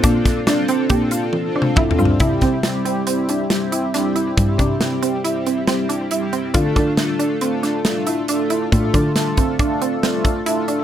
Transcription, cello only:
\new Staff \with { instrumentName = "Cello" } { \clef bass \time 5/4 \key c \mixolydian \tempo 4 = 138 bes,2 bes,2~ bes,8 g,8 | c8 c1 r8 | g,8 c1 r8 | d8 d1 r8 |
a,8 d1 r8 | }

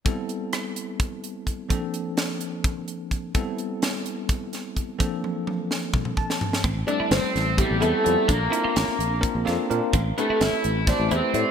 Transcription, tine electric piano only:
\new Staff \with { instrumentName = "Tine electric piano" } { \time 7/8 \key a \phrygian \tempo 4 = 128 << { r2. r8 | r2. r8 | r2. r8 | r2 r8 a''4 |
r2. r8 | r2. r8 | r2. r8 | } \\ { <g b c' e' a'>2.~ <g b c' e' a'>8 | <f bes c' d' a'>2.~ <f bes c' d' a'>8 | <g b c' e' a'>2.~ <g b c' e' a'>8 | <f bes c' d' a'>2.~ <f bes c' d' a'>8 |
r8 <g a c' e' a'>4. <g b c' e' a'>8 <g b c' e' a'>8 <g b c' e' a'>8 | r8 <bes c' d' f' bes'>4. <bes c' d' f' bes'>8 <bes c' d' f' a'>8 <bes c' d' f' bes'>8 | r8 <a c' e' g' b'>4. <a c' e' g' c''>8 <a c' e' g' b'>8 <a c' e' g' d''>8 | } >> }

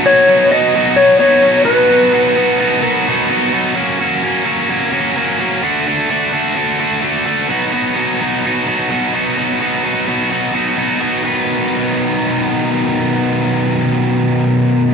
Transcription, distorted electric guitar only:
\new Staff \with { instrumentName = "Distorted electric guitar" } { \time 4/4 \key b \major \tempo 4 = 128 <b, fis b dis' fis'>8 <b, fis b dis' fis'>8 <b, fis b dis' fis'>8 <b, fis b dis' fis'>8 <b, fis b dis' fis'>8 <b, fis b dis' fis'>8 <b, fis b dis' fis'>8 <b, fis b dis' fis'>8 | <b, fis b dis' fis'>8 <b, fis b dis' fis'>8 <b, fis b dis' fis'>8 <b, fis b dis' fis'>8 <b, fis b dis' fis'>8 <b, fis b dis' fis'>8 <b, fis b dis' fis'>8 <b, fis b dis' fis'>8 | <fis ais cis' fis'>8 <fis ais cis' fis'>8 <fis ais cis' fis'>8 <fis ais cis' fis'>8 <fis ais cis' fis'>8 <fis ais cis' fis'>8 <fis ais cis' fis'>8 <fis ais cis' fis'>8 | <d a d' fis'>8 <d a d' fis'>8 <d a d' fis'>8 <d a d' fis'>8 <d a d' fis'>8 <d a d' fis'>8 <d a d' fis'>8 <d a d' fis'>8 |
<b, fis b dis' fis'>8 <b, fis b dis' fis'>8 <b, fis b dis' fis'>8 <b, fis b dis' fis'>8 <b, fis b dis' fis'>8 <b, fis b dis' fis'>8 <b, fis b dis' fis'>8 <b, fis b dis' fis'>8 | <b, fis b dis' fis'>8 <b, fis b dis' fis'>8 <b, fis b dis' fis'>8 <b, fis b dis' fis'>8 <b, fis b dis' fis'>8 <b, fis b dis' fis'>8 <b, fis b dis' fis'>8 <b, fis b dis' fis'>8 | <b, dis fis b dis' b'>1~ | <b, dis fis b dis' b'>1 | }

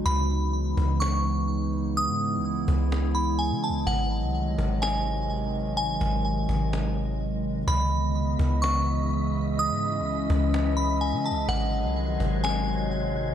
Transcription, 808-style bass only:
\new Staff \with { instrumentName = "808-style bass" } { \clef bass \time 4/4 \key cis \minor \tempo 4 = 126 cis,4. cis,2~ cis,8~ | cis,16 gis,8~ gis,32 cis,8~ cis,32 cis,4.~ cis,16 cis16. cis,16. | gis,,8. bis,,8. gis,,2~ gis,,16 a,,16~ | a,,32 gis,,16. gis,,4 gis,,2~ gis,,8 |
cis,4. cis,2~ cis,8~ | cis,16 gis,8~ gis,32 cis,8~ cis,32 cis,4.~ cis,16 cis16. cis,16. | gis,,8. bis,,8. gis,,2~ gis,,16 a,,16 | }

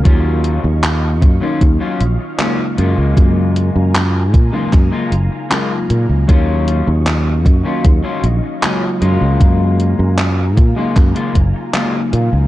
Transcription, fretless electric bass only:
\new Staff \with { instrumentName = "Fretless electric bass" } { \clef bass \time 4/4 \key fis \major \tempo 4 = 77 dis,8. dis,8. fis,16 r16 dis,16 r16 ais,,16 r8. fis,16 cis,16 | fis,8. fis,8. ais,16 r16 fis,16 r16 fis,,16 r8. ais,16 cis,16 | dis,8. dis,8. fis,16 r16 dis,16 r16 ais,,16 r8. fis,16 cis,16 | fis,8. fis,8. ais,16 r16 fis,16 r16 fis,,16 r8. ais,16 cis,16 | }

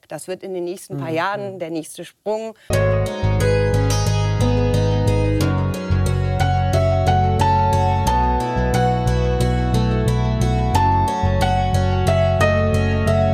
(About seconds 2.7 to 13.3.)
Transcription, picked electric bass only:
\new Staff \with { instrumentName = "Picked electric bass" } { \clef bass \time 4/4 \key fis \dorian \tempo 4 = 90 gis,,8 r16 gis,,16 gis,,8 gis,,8 gis,,8 gis,,8 gis,,8 gis,,8 | fis,,8 r16 fis,,16 fis,,8 fis,,8 fis,,8 fis,,8 fis,,8 fis,,8 | b,,8 r16 b,,16 b,,8 b,,8 b,,8 b,,8 b,,8 b,,8 | fis,,8 r16 fis,,16 fis,,8 fis,,8 fis,,8 fis,,8 fis,,8 fis,,8 | }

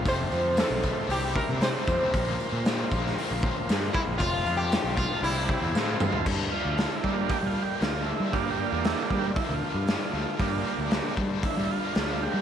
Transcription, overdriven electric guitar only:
\new Staff \with { instrumentName = "Overdriven electric guitar" } { \time 4/4 \key g \dorian \tempo 4 = 116 <f, c f a c'>4. <f, c f a c'>8 <c g c' e'>4. <c g c' e'>8 | <bes, f bes c' f'>4. <bes, f bes c' f'>2~ <bes, f bes c' f'>8 | <f, c f a c' f'>4. <f, c f a c' f'>8 <c g c' e'>4 <f a c' f'>4 | <g, d g bes d'>8 <g bes d'>8 <d g bes d'>8 <g bes d'>8 <g, d g bes d'>4 <d g bes d'>8 <g bes d'>8 |
<g, d g bes d'>8 <g bes d'>8 <d g bes d'>8 <g bes d'>8 <g, d g bes d'>4 <d g bes d'>8 <g bes d'>8 | <g, d g bes d'>8 <g bes d'>8 <d g bes d'>8 <g bes d'>8 <g, d g bes d'>4 <d g bes d'>8 <g bes d'>8 | }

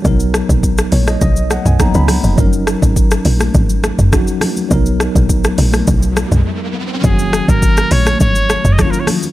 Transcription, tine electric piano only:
\new Staff \with { instrumentName = "Tine electric piano" } { \time 4/4 \key fis \major \tempo 4 = 103 << { r4. cis''16 dis''16 dis''8 fis''16 gis''16 ais''16 b''8. | r1 | r1 | r1 | } \\ { <fis b dis' ais'>2. <fis ais b dis'>4 | <fis cis' dis' ais'>2. <fis cis' dis' fis'>4 | <fis b dis' ais'>1 | <dis fis ais cis' fis'>2. <dis fis ais cis' e' eis'>4 | } >> }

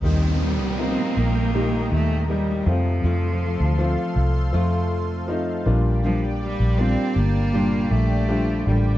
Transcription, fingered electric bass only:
\new Staff \with { instrumentName = "Fingered electric bass" } { \clef bass \time 4/4 \key bes \major \tempo 4 = 80 ees,8. c,8 r16 bes,,4 ees,4 f,8 | f,8. d,8 r16 c,8 f,4. bes,,8~ | bes,,8. bes,,8 r16 g,,4 bes,,4 a,,8 | }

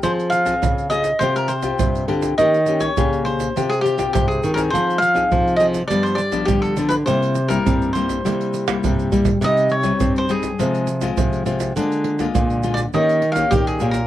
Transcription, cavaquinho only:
\new Staff \with { instrumentName = "Cavaquinho" } { \time 4/4 \key f \minor \tempo 4 = 102 c''8 f''4 ees''8 c''16 bes'16 c''4 r8 | ees''8. des''8. c''8. aes'16 g'8 g'16 aes'8 bes'16 | c''8 f''4 ees''8 d''16 c''16 d''8 g'16 a'8 b'16 | c''8. bes'8. c''2 r8 |
ees''8 des''8. c''16 aes'2 r8 | r4 \tuplet 3/2 { r4 d''8 ees''4 f''8 } g'16 aes'8 bes'16 | }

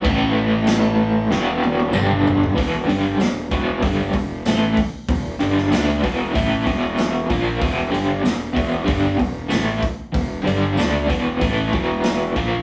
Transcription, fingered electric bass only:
\new Staff \with { instrumentName = "Fingered electric bass" } { \clef bass \time 4/4 \key e \minor \tempo 4 = 95 a,,2 e,,4 g,,4 | e,,8 g,,8 e,,8 e,,8 g,,8 e,,8 a,,8 r8 | e,,8 g,,8 d,8 e,,8 a,,8 e,,4 ais,,8 | e,,8 g,,8 e,,8 e,,8 g,,8 e,,8 a,,8 r8 |
e,,8 g,,8 d,8 e,,8 a,,8 e,,4 ais,,8 | }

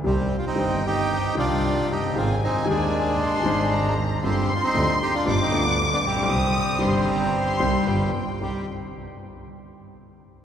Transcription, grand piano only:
\new Staff \with { instrumentName = "Grand piano" } { \clef bass \time 4/4 \key c \minor \tempo 4 = 115 << { <c, c ees g c' g'>8 r8 <g,, g, ees g c' g'>4. <c, c ees g c' g'>4. | <aes,, aes, ees aes c' aes'>8 r8 <ees,, ees, ees aes c' aes'>4. <aes,, aes, ees aes c' aes'>4. | <g,, g, d g c' f'>8 r8 <d, d g c' f'>8 r8 <g,, g, d g b f'>8 <d, d g b f'>4. | <c, c ees g c' g'>8 r8 <g,, g, ees g c' g'>4. <c, c ees g c' g'>8 <g,, g, d g b f'>8 r8 |
<c, g c' ees'>8 r2. r8 | } \\ { r2. r8 r32 f,,32 fis,,32 g,,32 | r1 | r2. r8 r32 a,,32 bes,,32 b,,32 | r1 |
r1 | } >> }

